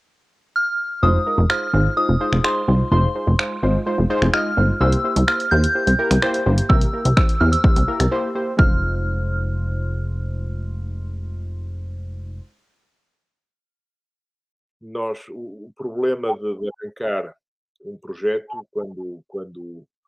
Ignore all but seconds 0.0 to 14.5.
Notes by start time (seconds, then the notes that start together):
0.56 F6
1.02 F1 G#3 D#4 F4 C5 D#6
1.26 G#3 D#4 F4 A#4
1.38 F1
1.50 G#3 D#4 F4 C5 F6, finger snap
1.73 G#1 G#3 D#4 F4 C5
1.97 G#3 D#4 F4 C5 D#6
2.09 F1
2.21 G#3 D#4 F4 C5
2.33 F1, finger snap
2.44 G#3 D#4 F4 C5 C6, finger snap
2.68 C2 G#3 D#4 F4 C5
2.92 F1 G#3 D#4 F4 C5 C6
3.15 G#3 D#4 F4 C5
3.27 F1
3.39 G#3 D#4 F4 C5, finger snap
3.63 G#1 G#3 D#4 F4 C5
3.86 G#3 D#4 F4 C5
3.98 F1
4.10 G#3 D#4 F4 C5
4.22 F1, finger snap
4.33 G#3 D#4 F4 D#5 F6, finger snap
4.57 G1 G#3 D#4 F4 C5
4.80 C2 A#3 E4 G4 C5 E6
4.92 closed hi-hat
5.04 A#3 E4 G4 C5
5.16 C2, closed hi-hat
5.27 A#3 E4 G4 C5 F6, finger snap
5.40 closed hi-hat
5.51 D#2 A#3 E4 G4 C5 G6
5.64 closed hi-hat
5.75 A#3 E4 G4 C5
5.87 C2, closed hi-hat
5.99 A#3 E4 G4 A#4
6.11 C2, finger snap, closed hi-hat
6.22 A#3 E4 G4 C5, finger snap
6.34 closed hi-hat
6.46 G1 A#3 E4 G4 C5
6.58 closed hi-hat
6.69 C2 A#3 E4 G4 A#4 E6, kick
6.81 closed hi-hat
6.93 A#3 E4 G4 A#4
7.05 C2, closed hi-hat
7.17 A#3 E4 G4 C5 E6, finger snap, kick
7.29 closed hi-hat
7.40 E2 A#3 E4 G4 C5 F6
7.52 E6, closed hi-hat
7.64 A#3 E4 G4 C5, kick
7.76 C2, closed hi-hat
7.88 A#3 E4 G4 A#4
8.00 C2, finger snap, closed hi-hat
8.11 A#3 E4 G4 C5
8.35 A#3 E4 G4 C5
8.57 F1 G#3 D#4 F4 C5 F6, kick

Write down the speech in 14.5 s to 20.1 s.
nós, o, o problema de, de, arrancar um projeto quando, quando